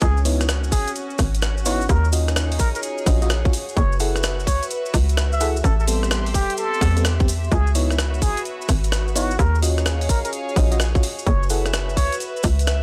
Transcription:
0.01 fm bass C#2, string section C#4, muted trumpet G#4, kick, closed hi-hat, cabasa
0.17 string section F#4, cabasa
0.25 fm electric piano B3 D#4 E4 C#5, open hi-hat, cabasa
0.41 cross-stick, cabasa
0.49 cross-stick, closed hi-hat, cabasa
0.64 cabasa
0.72 fm bass G#1, muted trumpet G#4, kick, open hi-hat, cabasa
0.88 closed hi-hat, cabasa
0.96 closed hi-hat, cabasa
1.10 cabasa
1.18 fm bass G#1, kick, cross-stick, open hi-hat, cabasa
1.35 closed hi-hat, cabasa
1.42 cross-stick, closed hi-hat, cabasa
1.58 cabasa
1.65 fm electric piano B3 D#4 E4 C#5, muted trumpet F#4, open hi-hat, cabasa
1.81 cabasa
1.89 fm bass D#2, string section D#4, muted trumpet A#4, kick, closed hi-hat, cabasa
2.05 string section G#4, cabasa
2.12 fm electric piano C#4 F4 F#4 D#5, open hi-hat, cabasa
2.28 string section C#5, cross-stick, closed hi-hat, cabasa
2.36 cross-stick, closed hi-hat, cabasa
2.52 open hi-hat, cabasa
2.59 fm bass A#1, muted trumpet A#4, kick, open hi-hat, cabasa
2.75 muted trumpet A#4, closed hi-hat, cabasa
2.83 closed hi-hat, cabasa
2.98 cabasa
3.06 fm bass A#1, fm electric piano C#4 F4 F#4 D#5, kick, cross-stick, open hi-hat, cabasa
3.22 fm electric piano C#4 F4 F#4 D#5, closed hi-hat, cabasa
3.30 cross-stick, closed hi-hat, cabasa
3.45 fm electric piano C#4 F4 F#4 C#5, kick, cabasa
3.53 string section F#4, open hi-hat, cabasa
3.69 cabasa
3.77 fm bass F#1, muted trumpet C#5, kick, closed hi-hat, cabasa
3.83 string section B4
3.92 string section E5, cabasa
4.00 fm electric piano E4 G#4 A4 F#5, open hi-hat, cabasa
4.16 cross-stick, closed hi-hat, cabasa
4.23 cross-stick, closed hi-hat, cabasa
4.40 cabasa
4.47 fm bass C#2, muted trumpet C#5, kick, open hi-hat, cabasa
4.63 closed hi-hat, cabasa
4.71 closed hi-hat, cabasa
4.86 cabasa
4.94 fm bass C#2, kick, cross-stick, open hi-hat, cabasa
5.09 closed hi-hat, cabasa
5.17 cross-stick, closed hi-hat, cabasa
5.32 muted trumpet E5, cabasa
5.40 fm electric piano E4 G#4 A4 F#5, open hi-hat, cabasa
5.56 cabasa
5.64 fm bass A1, string section G4, muted trumpet A4, kick, closed hi-hat, cabasa
5.80 muted trumpet A4, cabasa
5.84 fm electric piano G3 B3 C4 A4, string section C6, open hi-hat, cabasa
6.03 cross-stick, closed hi-hat, cabasa
6.11 cross-stick, closed hi-hat, cabasa
6.26 open hi-hat, cabasa
6.34 fm bass E1, muted trumpet G4, kick, open hi-hat, cabasa
6.50 closed hi-hat, cabasa
6.57 muted trumpet A4, closed hi-hat, cabasa
6.74 cabasa
6.81 fm bass E2, fm electric piano G3 B3 C4 A4, kick, cross-stick, open hi-hat, cabasa
6.97 fm electric piano G3 B3 C4 A4, closed hi-hat, cabasa
7.05 cross-stick, closed hi-hat, cabasa
7.20 fm electric piano G3 B3 C4 G4, kick, cabasa
7.28 open hi-hat, cabasa
7.44 cabasa
7.52 fm bass C#2, string section F#4, muted trumpet G#4, kick, closed hi-hat, cabasa
7.67 cabasa
7.75 fm electric piano B3 D#4 E4 C#5, open hi-hat, cabasa
7.82 string section B4
7.91 cross-stick, closed hi-hat, cabasa
7.99 cross-stick, closed hi-hat, cabasa
8.14 cabasa
8.22 fm bass G#1, muted trumpet G#4, kick, open hi-hat, cabasa
8.37 closed hi-hat, cabasa
8.45 closed hi-hat, cabasa
8.61 cabasa
8.69 fm bass G#1, kick, cross-stick, open hi-hat, cabasa
8.84 closed hi-hat, cabasa
8.92 cross-stick, closed hi-hat, cabasa
9.08 cabasa
9.16 fm electric piano B3 D#4 E4 C#5, muted trumpet F#4, open hi-hat, cabasa
9.31 cabasa
9.39 fm bass D#2, string section G#4, muted trumpet A#4, kick, closed hi-hat, cabasa
9.55 cabasa
9.61 fm electric piano C#4 F4 F#4 D#5, string section C#5, open hi-hat, cabasa
9.78 cross-stick, closed hi-hat, cabasa
9.86 cross-stick, closed hi-hat, cabasa
9.92 string section F5
10.01 open hi-hat, cabasa
10.09 fm bass A#1, muted trumpet A#4, kick, open hi-hat, cabasa
10.25 muted trumpet A#4, closed hi-hat, cabasa
10.33 closed hi-hat, cabasa
10.49 cabasa
10.56 fm bass A#1, fm electric piano C#4 F4 F#4 D#5, kick, cross-stick, open hi-hat, cabasa
10.72 fm electric piano C#4 F4 F#4 D#5, closed hi-hat, cabasa
10.80 cross-stick, closed hi-hat, cabasa
10.95 fm electric piano C#4 F4 F#4 C#5, kick, cabasa
11.03 string section F#4, open hi-hat, cabasa
11.19 cabasa
11.27 fm bass F#1, muted trumpet C#5, kick, closed hi-hat, cabasa
11.31 string section B4
11.43 cabasa
11.50 fm electric piano E4 G#4 A4 F#5, string section E5, open hi-hat, cabasa
11.66 cross-stick, closed hi-hat, cabasa
11.73 cross-stick, closed hi-hat, cabasa
11.89 cabasa
11.97 fm bass C#2, muted trumpet C#5, kick, open hi-hat, cabasa
12.12 closed hi-hat, cabasa
12.20 closed hi-hat, cabasa
12.37 cabasa
12.43 fm bass C#2, kick, cross-stick, open hi-hat, cabasa
12.59 closed hi-hat, cabasa
12.67 cross-stick, closed hi-hat, cabasa

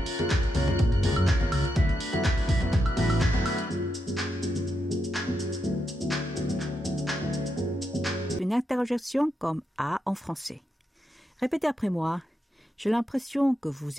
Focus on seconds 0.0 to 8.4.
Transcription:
Already playing: clean electric guitar C#4 F4 A#4, violin section F#6
0.06 open hi-hat
0.19 grand piano G#3 A#3 C#4 F4, clean electric guitar F4 A#4, closed hi-hat, high conga, maracas
0.30 clean electric guitar C#4 F4 A#4, kick, clap, closed hi-hat
0.43 closed hi-hat, maracas
0.54 fingered electric bass C#2, grand piano G#3 A#3 C#4 F4, clean electric guitar C#4 F4 A#4, open hi-hat, high conga
0.68 grand piano G#3 A#3 C#4 F4, closed hi-hat, low conga, maracas
0.79 fingered electric bass A#2, kick, closed hi-hat, maracas
0.92 fingered electric bass F#1, clean electric guitar F4 A#4, closed hi-hat, maracas
1.03 fingered electric bass C#2, grand piano G#3 A#3 C#4 F4, clean electric guitar C#4 F4 A#4, open hi-hat, high conga
1.16 fingered electric bass F#2, closed hi-hat, high woodblock, maracas
1.27 clean electric guitar C#4 F4 A#4, kick, clap, closed hi-hat
1.39 grand piano G#3 A#3 C#4 F4, clean electric guitar F4 A#4, closed hi-hat, high conga, maracas
1.51 fingered electric bass C#2, clean electric guitar C#4 F4 A#4, open hi-hat, high woodblock
1.64 closed hi-hat, maracas
1.75 fingered electric bass D2, grand piano F#3 A3 B3 E4, clean electric guitar A3 D4 F#4 B4, kick, closed hi-hat, high conga, maracas
1.89 closed hi-hat, maracas
2.00 open hi-hat
2.12 grand piano F#3 A3 B3 E4, clean electric guitar D4 F#4 B4, closed hi-hat, high conga, maracas
2.24 clean electric guitar A3 D4 F#4 B4, kick, clap, closed hi-hat, maracas
2.38 open hi-hat, maracas
2.48 fingered electric bass B1, grand piano F#3 A3 B3 E4, clean electric guitar A3 D4 F#4 B4, kick, open hi-hat, high conga
2.60 grand piano F#3 A3 B3 E4, clean electric guitar D4 F#4 B4, closed hi-hat, low conga, maracas
2.73 fingered electric bass B1, kick, clap, closed hi-hat, maracas
2.85 clean electric guitar D4 F#4 B4, closed hi-hat, high woodblock, maracas
2.96 fingered electric bass A1, grand piano F#3 A3 B3 E4, clean electric guitar A3 D4 F#4 B4, open hi-hat, high conga
3.09 open hi-hat, high woodblock, maracas
3.20 clean electric guitar A3 D4 F#4 B4, kick, clap, closed hi-hat, maracas
3.33 grand piano F#3 A3 B3 E4, clean electric guitar D4 F#4 B4, closed hi-hat, high conga, low conga, maracas
3.44 clean electric guitar A3 D4 F#4 B4, open hi-hat, high woodblock
3.58 closed hi-hat, maracas
3.69 grand piano F#2 G#3 A#3 C#4 F4, clean electric guitar C#4, violin section C#4 F#6, shaker
3.73 clean electric guitar A#4
3.95 shaker
4.06 grand piano F#2 G#3 A#3 C#4 F4, shaker
4.18 clap, shaker
4.42 grand piano F#2 G#3 A#3 C#4 F4, shaker
4.55 grand piano F#2 G#3 A#3 C#4 F4, shaker
4.65 clean electric guitar C#4 F4 A#4, shaker
4.90 grand piano F#2 G#3 A#3 C#4 F4, shaker
5.04 shaker
5.14 clean electric guitar C#4 F4 A#4, clap, shaker
5.27 grand piano F#2 G#3 A#3 C#4 F4
5.40 shaker
5.52 shaker
5.62 grand piano D2 F#3 A3 B3 E4, clean electric guitar A3 B3 F#4, shaker
5.66 clean electric guitar A4
5.88 shaker
6.00 grand piano D2 F#3 A3 B3 E4, shaker
6.11 clap, shaker
6.35 grand piano D2 F#3 A3 B3 E4, shaker
6.48 grand piano D2 F#3 A3 B3 E4, shaker
6.59 clean electric guitar A3 B3 F#4 A4, clap, shaker
6.84 grand piano D2 F#3 A3 B3 E4, shaker
6.98 shaker
7.08 clean electric guitar A3 B3 A4, clap, shaker
7.21 grand piano D2 F#3 A3 B3 E4
7.33 shaker
7.46 shaker
7.56 grand piano F#2 G#3 A#3 C#4 F4, clean electric guitar C#4 F4 A#4, shaker
7.81 clean electric guitar F4 A#4, shaker
7.93 grand piano F#2 G#3 A#3 C#4 F4, shaker
8.05 clap, shaker
8.29 grand piano F#2 G#3 A#3 C#4 F4, shaker

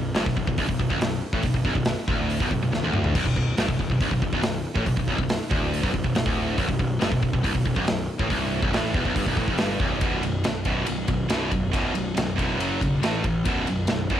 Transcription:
Already playing: picked electric bass B0, distorted electric guitar B1
0.15 picked electric bass G1, distorted electric guitar G2, snare, open hi-hat
0.26 picked electric bass B0, distorted electric guitar B1, kick
0.36 picked electric bass B0, distorted electric guitar B1, kick
0.47 picked electric bass B0, distorted electric guitar B1, kick
0.58 picked electric bass C1, distorted electric guitar C2, kick, open hi-hat
0.68 picked electric bass B0, distorted electric guitar B1, kick
0.79 picked electric bass B0, distorted electric guitar B1, kick
0.89 picked electric bass B0, distorted electric guitar B1, kick
1.00 picked electric bass B0, distorted electric guitar B1, snare, open hi-hat
1.33 picked electric bass A1, distorted electric guitar A2, kick
1.43 picked electric bass B0, distorted electric guitar B1, kick, open hi-hat
1.54 picked electric bass B0, distorted electric guitar B1, kick
1.65 picked electric bass B0, distorted electric guitar B1, kick
1.75 picked electric bass B0, distorted electric guitar B1, kick
1.85 snare, open hi-hat
1.97 snare
2.08 picked electric bass D1, distorted electric guitar D2, kick
2.30 open hi-hat
2.40 picked electric bass B0, distorted electric guitar B1, kick
2.51 picked electric bass B0, distorted electric guitar B1, kick
2.63 picked electric bass B0, distorted electric guitar B1
2.73 picked electric bass B0, distorted electric guitar B1, snare
2.83 picked electric bass D1, distorted electric guitar D2, high tom
2.93 mid tom
3.04 floor tom
3.15 picked electric bass B0, distorted electric guitar B1, kick, crash
3.26 picked electric bass B0, distorted electric guitar B1, kick
3.36 picked electric bass B0, distorted electric guitar B1, kick
3.57 picked electric bass G1, distorted electric guitar G2, snare, open hi-hat
3.69 picked electric bass B0, distorted electric guitar B1, kick
3.79 picked electric bass B0, distorted electric guitar B1, kick
3.90 picked electric bass B0, distorted electric guitar B1, kick
4.00 picked electric bass C1, distorted electric guitar C2, kick, open hi-hat
4.11 picked electric bass B0, distorted electric guitar B1, kick
4.22 picked electric bass B0, distorted electric guitar B1, kick
4.33 picked electric bass B0, distorted electric guitar B1, kick
4.43 picked electric bass B0, distorted electric guitar B1, snare, open hi-hat
4.76 picked electric bass A1, distorted electric guitar A2, kick
4.86 picked electric bass B0, distorted electric guitar B1, kick, open hi-hat
4.97 picked electric bass B0, distorted electric guitar B1, kick
5.08 picked electric bass B0, distorted electric guitar B1, kick
5.18 picked electric bass B0, distorted electric guitar B1, kick
5.23 distorted electric guitar B1
5.29 snare, open hi-hat
5.41 snare
5.51 picked electric bass D1, distorted electric guitar D2, kick
5.74 open hi-hat
5.83 picked electric bass B0, distorted electric guitar B1, kick
5.94 picked electric bass B0, distorted electric guitar B1, kick
6.04 picked electric bass B0, distorted electric guitar B1, kick
6.15 picked electric bass B0, distorted electric guitar B1, snare, open hi-hat
6.26 picked electric bass D1, distorted electric guitar D2, kick
6.58 picked electric bass B0, distorted electric guitar B1, kick, open hi-hat
6.68 picked electric bass B0, distorted electric guitar B1, kick
6.79 picked electric bass B0, distorted electric guitar B1, kick
6.99 picked electric bass G1, distorted electric guitar G2, snare, open hi-hat
7.11 picked electric bass B0, distorted electric guitar B1, kick
7.22 picked electric bass B0, distorted electric guitar B1, kick
7.33 picked electric bass B0, distorted electric guitar B1, kick
7.43 picked electric bass C1, distorted electric guitar C2, kick, open hi-hat
7.54 picked electric bass B0, distorted electric guitar B1, kick
7.65 picked electric bass B0, distorted electric guitar B1, kick
7.76 picked electric bass B0, distorted electric guitar B1, kick
7.87 picked electric bass B0, distorted electric guitar B1, snare, open hi-hat
8.19 picked electric bass A1, distorted electric guitar A2, kick
8.30 picked electric bass C1, distorted electric guitar C2, kick, open hi-hat
8.62 picked electric bass B0, distorted electric guitar B1, kick
8.72 picked electric bass A1, distorted electric guitar A2, snare, open hi-hat
8.85 snare
8.94 picked electric bass E1, distorted electric guitar E2, kick
9.05 picked electric bass B0, distorted electric guitar B1, kick
9.16 picked electric bass G1, distorted electric guitar G2, kick, open hi-hat
9.26 picked electric bass B0, distorted electric guitar B1, kick
9.37 picked electric bass A1, distorted electric guitar A2, kick
9.48 picked electric bass F1, distorted electric guitar F2, kick
9.58 picked electric bass G1, distorted electric guitar G2, snare, open hi-hat
9.80 picked electric bass B0, distorted electric guitar B1, kick
10.01 picked electric bass B0, distorted electric guitar B1 F#2 B2, kick, ride
10.23 picked electric bass B0, distorted electric guitar B1 F#2, ride
10.44 picked electric bass B0, distorted electric guitar B1 F#2, snare, ride
10.65 picked electric bass B0, distorted electric guitar B1 F#2 B2, kick, ride
10.86 picked electric bass B0, distorted electric guitar B1 F#2, ride
11.08 picked electric bass B0, distorted electric guitar B1 F#2, kick, ride
11.30 picked electric bass B0, distorted electric guitar B1 F#2 B2, snare, ride
11.52 picked electric bass B0, distorted electric guitar B1 F#2, kick, ride
11.73 picked electric bass B0, distorted electric guitar B1 F#2 B2, kick, ride
11.93 picked electric bass B0, distorted electric guitar B1 F#2, ride
12.14 picked electric bass B0, distorted electric guitar B1 F#2, snare, ride
12.19 distorted electric guitar F#2
12.37 picked electric bass E1, distorted electric guitar B1 F#2 B2, kick, ride
12.59 picked electric bass F#1, distorted electric guitar F#2 C#3 F#3, ride
12.81 picked electric bass B1, distorted electric guitar F#2 C#3, kick, ride
13.02 picked electric bass A1, distorted electric guitar A2 E3 A3, snare, ride
13.23 picked electric bass A1, distorted electric guitar A2 E3, kick, ride
13.44 picked electric bass B0, distorted electric guitar B1 F#2 B2, kick, ride
13.67 picked electric bass B0, distorted electric guitar B1 F#2, ride
13.87 picked electric bass B0, distorted electric guitar B1 F#2, snare, ride
14.10 picked electric bass B0, distorted electric guitar B1 F#2 B2, kick, ride

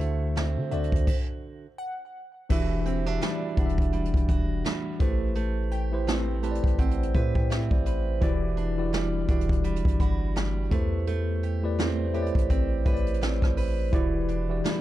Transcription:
Already playing: 808-style bass D2, tine electric piano D3 D4 F#4 C5 E5, steel-string acoustic guitar D3
0.00 steel-string acoustic guitar A3, closed hi-hat
0.36 steel-string acoustic guitar C4, snare, closed hi-hat
0.57 808-style bass D3
0.71 808-style bass D2, tine electric piano D3 D4 F#4 C5 D5, steel-string acoustic guitar F#4, synth pluck E5, closed hi-hat
0.84 closed hi-hat
0.92 808-style bass D2, kick, closed hi-hat
1.07 kick, crash
1.78 synth pluck F#5
2.49 808-style bass E1, tine electric piano E3 D4 F#4 G4 E5, steel-string acoustic guitar E3, kick, crash
2.86 steel-string acoustic guitar C4, closed hi-hat
3.06 tine electric piano E3 D4 F#4 G4 E5, steel-string acoustic guitar D4
3.21 steel-string acoustic guitar G3, synth pluck D5, snare, closed hi-hat
3.57 808-style bass E1, tine electric piano E3 D4 G4 F#5, steel-string acoustic guitar D4, kick, closed hi-hat
3.66 tine electric piano E5, closed hi-hat
3.78 kick, closed hi-hat
3.93 steel-string acoustic guitar G3, closed hi-hat
4.05 closed hi-hat
4.14 808-style bass E1, kick, closed hi-hat
4.29 steel-string acoustic guitar F#4, kick, closed hi-hat
4.65 steel-string acoustic guitar G3, snare, closed hi-hat
5.00 808-style bass A1, tine electric piano A3 E4 G4 B4 C5, steel-string acoustic guitar A3, kick, closed hi-hat
5.35 steel-string acoustic guitar A3, closed hi-hat
5.72 steel-string acoustic guitar G4, synth pluck G5, closed hi-hat
5.92 tine electric piano A3 E4 G4 B4 C5
6.07 steel-string acoustic guitar C4, snare, closed hi-hat
6.42 tine electric piano A3 E4 G4 B4 C5 A5, steel-string acoustic guitar G4, closed hi-hat
6.51 tine electric piano D5, closed hi-hat
6.64 808-style bass A1, tine electric piano G5, kick, closed hi-hat
6.79 steel-string acoustic guitar C4, tine electric piano F#5, kick, closed hi-hat
6.91 closed hi-hat
7.03 closed hi-hat
7.14 808-style bass A2, tine electric piano A3 E4 G4 B4 C5, steel-string acoustic guitar B4, kick, closed hi-hat
7.35 tine electric piano G5, kick
7.50 steel-string acoustic guitar C4, tine electric piano E5, snare, closed hi-hat
7.71 808-style bass A1, tine electric piano D5, kick
7.86 steel-string acoustic guitar B4, tine electric piano C5, closed hi-hat
8.21 808-style bass E1, tine electric piano E3 E4 F#4 G4 D5, steel-string acoustic guitar E3, kick, closed hi-hat
8.57 steel-string acoustic guitar D4, closed hi-hat
8.77 tine electric piano E3 E4 F#4 G4 D5
8.93 steel-string acoustic guitar G3, snare, closed hi-hat
9.28 808-style bass E1, tine electric piano E3 E4 F#4 G4 D5, steel-string acoustic guitar D4, kick, closed hi-hat
9.41 closed hi-hat
9.49 kick, closed hi-hat
9.64 steel-string acoustic guitar G3, closed hi-hat
9.76 closed hi-hat
9.85 808-style bass G1, kick, closed hi-hat
10.00 steel-string acoustic guitar F#4, synth pluck B5, kick, closed hi-hat
10.36 steel-string acoustic guitar G3, snare, closed hi-hat
10.71 808-style bass E2, tine electric piano A3 E4 G4 B4 C5, steel-string acoustic guitar A3, kick, closed hi-hat
11.07 steel-string acoustic guitar A3, closed hi-hat
11.43 steel-string acoustic guitar G4, closed hi-hat
11.63 tine electric piano A3 E4 G4 B4 D5
11.79 steel-string acoustic guitar C4, snare, closed hi-hat
12.14 tine electric piano A3 E4 G4 B4 C#5, steel-string acoustic guitar G4, closed hi-hat
12.22 tine electric piano D5, closed hi-hat
12.35 808-style bass A1, kick, closed hi-hat
12.50 steel-string acoustic guitar C4, kick, closed hi-hat
12.85 808-style bass A1, tine electric piano A3 E4 G4 B4 C#5, steel-string acoustic guitar B4, kick, closed hi-hat
12.94 tine electric piano D5, closed hi-hat
13.07 closed hi-hat
13.14 closed hi-hat
13.21 steel-string acoustic guitar C4, snare, closed hi-hat
13.42 808-style bass A1, kick, cross-stick
13.57 steel-string acoustic guitar B4, open hi-hat
13.92 808-style bass E1, tine electric piano E3 E4 F#4 G4 D5, steel-string acoustic guitar E3, kick, closed hi-hat
14.29 steel-string acoustic guitar D4, closed hi-hat
14.49 tine electric piano E3 E4 F#4 G4 D5
14.64 steel-string acoustic guitar G3, snare, closed hi-hat

